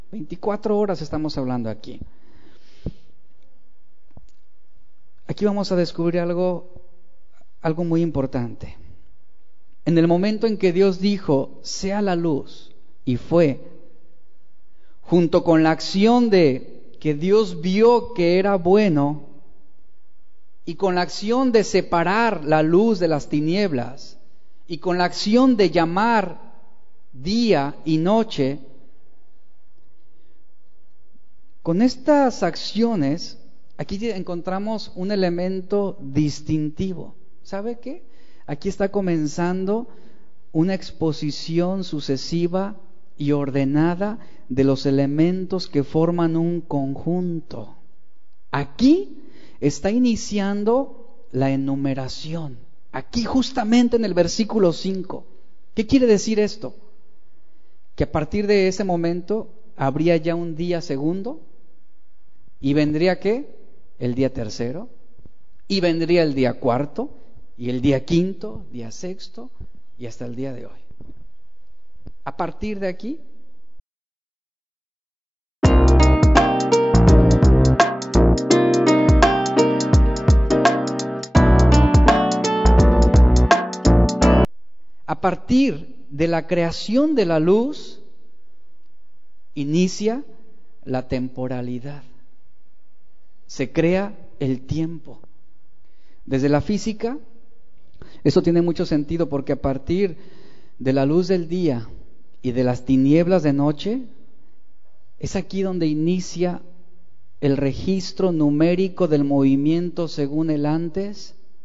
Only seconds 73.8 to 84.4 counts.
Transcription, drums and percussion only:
75.65 kick loud
75.65 closed hi-hat loud
75.88 closed hi-hat medium
76.03 closed hi-hat medium
76.23 kick medium
76.23 closed hi-hat medium
76.37 snare loud
76.37 closed hi-hat medium
76.60 closed hi-hat medium
76.73 closed hi-hat medium
76.95 closed hi-hat medium
77.08 kick medium
77.08 closed hi-hat medium
77.31 closed hi-hat medium
77.43 kick loud
77.43 closed hi-hat medium
77.65 closed hi-hat medium
77.80 snare loud
77.80 closed hi-hat loud
78.02 closed hi-hat soft
78.14 closed hi-hat medium
78.38 closed hi-hat medium
78.51 closed hi-hat loud
78.74 closed hi-hat medium
78.88 closed hi-hat medium
79.09 kick medium
79.09 closed hi-hat medium
79.23 snare loud
79.23 closed hi-hat medium
79.46 closed hi-hat medium
79.59 closed hi-hat medium
79.80 closed hi-hat medium
79.93 kick loud
79.93 closed hi-hat medium
80.16 closed hi-hat medium
80.28 kick loud
80.28 closed hi-hat medium
80.51 closed hi-hat medium
80.65 snare loud
80.65 closed hi-hat loud
80.87 closed hi-hat soft
80.99 closed hi-hat medium
81.23 closed hi-hat medium
81.36 kick loud
81.36 closed hi-hat loud
81.59 closed hi-hat medium
81.74 closed hi-hat medium
81.94 kick medium
81.94 closed hi-hat medium
82.08 snare loud
82.08 closed hi-hat medium
82.32 closed hi-hat medium
82.45 closed hi-hat medium
82.66 closed hi-hat medium
82.79 kick loud
82.79 closed hi-hat medium
83.02 closed hi-hat medium
83.14 kick loud
83.14 closed hi-hat medium
83.36 closed hi-hat medium
83.51 snare loud
83.51 closed hi-hat loud
83.73 closed hi-hat soft
83.85 closed hi-hat medium
84.09 closed hi-hat medium
84.22 closed hi-hat loud

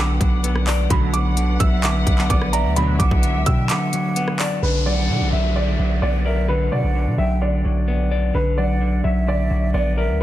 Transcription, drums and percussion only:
0.21 kick medium
0.21 closed hi-hat medium
0.44 closed hi-hat medium
0.56 cross-stick medium
0.67 clap loud
0.67 open hi-hat medium
0.90 kick loud
0.90 closed hi-hat medium
1.14 closed hi-hat medium
1.37 closed hi-hat medium
1.60 kick loud
1.60 closed hi-hat medium
1.84 clap loud
1.84 closed hi-hat medium
2.07 kick medium
2.07 closed hi-hat medium
2.18 clap medium
2.30 kick medium
2.30 closed hi-hat medium
2.42 cross-stick medium
2.53 closed hi-hat medium
2.76 closed hi-hat medium
3.00 kick medium
3.00 closed hi-hat medium
3.11 kick loud
3.23 closed hi-hat medium
3.46 kick loud
3.46 closed hi-hat medium
3.70 clap loud
3.70 closed hi-hat medium
3.93 closed hi-hat medium
4.16 closed hi-hat medium
4.28 cross-stick medium
4.39 clap loud
4.39 open hi-hat medium

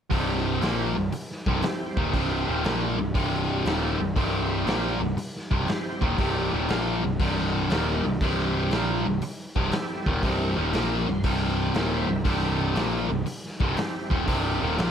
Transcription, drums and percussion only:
0.11 kick loud
0.11 open hi-hat medium
0.62 snare loud
0.62 open hi-hat medium
1.12 open hi-hat medium
1.31 snare soft
1.46 kick loud
1.62 snare loud
1.62 open hi-hat medium
1.97 kick loud
2.14 kick loud
2.14 open hi-hat medium
2.64 snare loud
2.64 open hi-hat soft
3.15 kick loud
3.15 open hi-hat medium
3.66 snare loud
3.66 open hi-hat medium
4.16 kick loud
4.16 open hi-hat medium
4.67 snare loud
4.67 open hi-hat medium
5.17 open hi-hat medium
5.36 snare soft
5.51 kick loud
5.68 snare loud
5.68 open hi-hat medium
6.02 kick loud
6.18 kick loud
6.18 open hi-hat medium
6.69 snare loud
6.69 open hi-hat medium
7.20 kick loud
7.20 open hi-hat medium
7.38 snare soft
7.70 snare loud
7.70 open hi-hat medium
8.21 kick loud
8.21 open hi-hat medium
8.71 snare medium
8.71 open hi-hat soft
9.22 open hi-hat medium
9.56 kick medium
9.72 snare loud
9.72 open hi-hat medium
10.06 kick loud
10.23 kick loud
10.23 open hi-hat medium
10.73 snare medium
10.73 open hi-hat medium
11.24 kick loud
11.24 open hi-hat medium
11.43 snare soft
11.74 snare loud
11.74 open hi-hat medium
12.25 kick loud
12.25 open hi-hat medium
12.76 snare loud
12.76 open hi-hat medium
13.26 open hi-hat medium
13.45 snare soft
13.60 kick loud
13.77 snare loud
13.77 open hi-hat medium
14.11 kick loud
14.28 kick loud
14.28 open hi-hat medium
14.78 snare loud
14.78 open hi-hat medium

